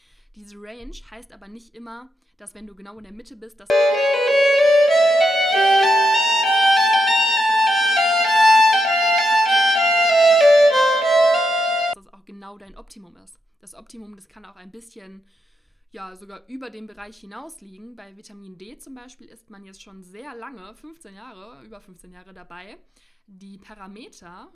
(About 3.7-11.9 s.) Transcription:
3.70 3.94 G#4 medium
3.70 3.96 D5 medium
3.97 4.12 C#5 medium
4.14 4.28 B4 medium
4.28 4.59 C#5 medium
4.59 4.90 D5 medium
4.90 5.20 E5 medium
5.21 5.52 F#5 medium
5.52 5.81 G4 medium
5.52 5.83 G5 medium
5.83 6.14 A5 medium
6.14 6.46 A#5 medium
6.46 6.76 G5 medium
6.77 6.92 A5 medium
6.93 7.07 G5 medium
7.07 7.37 A#5 medium
7.37 7.67 A5 medium
7.67 7.97 G5 medium
7.97 8.27 F5 medium
8.27 8.72 A5 loud
8.73 8.88 G5 medium
8.88 9.17 F5 medium
9.18 9.48 A5 medium
9.48 9.78 G5 medium
9.78 10.08 F5 medium
10.10 10.41 E5 loud
10.41 10.72 D5 medium
10.73 11.03 C5 medium
11.04 11.34 E5 medium
11.34 11.93 F5 medium

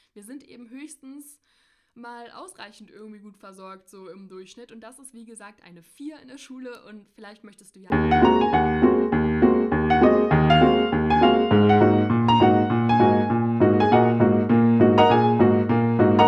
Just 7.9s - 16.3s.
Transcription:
7.92 8.17 D#2 medium
8.11 8.22 F#5 medium
8.21 8.41 G#3 medium
8.21 8.41 A#3 medium
8.21 8.41 C4 soft
8.21 8.41 F#4 medium
8.21 8.41 A#5 medium
8.41 8.51 G#5 medium
8.52 8.77 D#2 medium
8.52 8.80 F#5 medium
8.82 9.01 G#3 medium
8.82 9.01 A#3 medium
8.82 9.01 C4 medium
8.82 9.02 F#4 medium
9.12 9.37 D#2 medium
9.42 9.61 G#3 medium
9.42 9.61 A#3 medium
9.42 9.61 C4 medium
9.42 9.61 F#4 medium
9.72 9.97 D#2 medium
9.90 10.01 F#5 medium
10.01 10.21 G#3 medium
10.01 10.20 A#3 medium
10.01 10.21 C4 medium
10.01 10.21 F#4 medium
10.01 10.47 D#5 medium
10.31 10.56 D#2 medium
10.31 10.56 D#3 medium
10.50 10.88 F5 loud
10.61 10.80 G#3 medium
10.61 10.80 A#3 medium
10.61 10.80 C4 medium
10.61 10.81 F#4 medium
10.92 11.17 D#2 medium
11.10 11.20 G#5 medium
11.21 11.40 G#3 medium
11.21 11.40 A#3 medium
11.21 11.40 C4 medium
11.21 11.41 F#4 medium
11.21 11.66 F5 medium
11.51 11.76 G#2 medium
11.51 11.76 G#3 medium
11.69 12.07 F#5 medium
11.81 12.00 G#2 medium
11.81 12.00 A#3 medium
11.81 12.00 D#4 medium
11.81 12.00 F#4 medium
12.10 12.35 A#2 medium
12.28 12.39 A#5 loud
12.40 12.59 G#2 medium
12.40 12.60 A#3 medium
12.40 12.60 D#4 medium
12.40 12.60 F#4 medium
12.40 12.86 F#5 medium
12.70 12.95 A#2 medium
12.89 13.27 G#5 medium
13.00 13.19 G#2 medium
13.00 13.19 A#3 medium
13.00 13.19 D#4 medium
13.00 13.19 F#4 medium
13.30 13.55 A#2 medium
13.60 13.79 G#2 medium
13.60 13.80 A#3 medium
13.60 13.80 D#4 medium
13.60 13.80 F#4 medium
13.80 13.90 G#4 medium
13.80 13.90 G#5 medium
13.92 14.16 A#2 medium
13.92 14.09 F#4 medium
13.92 14.09 A#4 medium
13.92 14.09 D#5 medium
13.92 14.08 F#5 medium
14.20 14.39 G#2 medium
14.20 14.39 A#3 medium
14.20 14.39 D#4 medium
14.20 14.39 F#4 medium
14.49 14.75 A#2 medium
14.49 14.75 A#3 medium
14.80 14.99 G#2 medium
14.80 14.99 A#3 medium
14.80 14.99 D#4 medium
14.80 14.99 F#4 medium
14.98 15.09 A#4 medium
14.98 15.08 D#5 medium
14.98 15.09 F#5 medium
14.98 15.08 A#5 loud
15.10 15.35 A#2 medium
15.10 15.28 G#4 medium
15.10 15.28 G#5 medium
15.39 15.58 G#2 medium
15.39 15.59 A#3 medium
15.39 15.59 D#4 medium
15.39 15.59 F#4 medium
15.69 15.94 A#2 medium
15.69 15.94 A#3 medium
15.99 16.18 G#2 medium
15.99 16.18 A#3 medium
15.99 16.18 D#4 medium
15.99 16.18 F#4 medium
16.19 16.28 A#4 medium
16.19 16.28 D#5 medium
16.19 16.28 F#5 medium
16.19 16.28 A#5 loud

